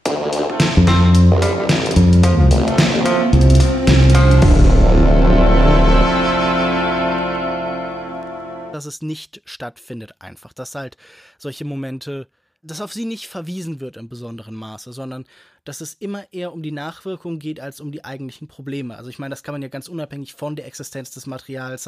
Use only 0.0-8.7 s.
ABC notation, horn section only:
X:1
M:4/4
L:1/16
Q:"Swing 16ths" 1/4=110
K:Dm
V:1 name="Horn section"
z3 [A,CEFA]2 z [A,CEFA] z8 z | z3 [A,CEFA]2 z [A,CEFA] z8 z | [A,CEFA]16- | [A,CEFA]16 |]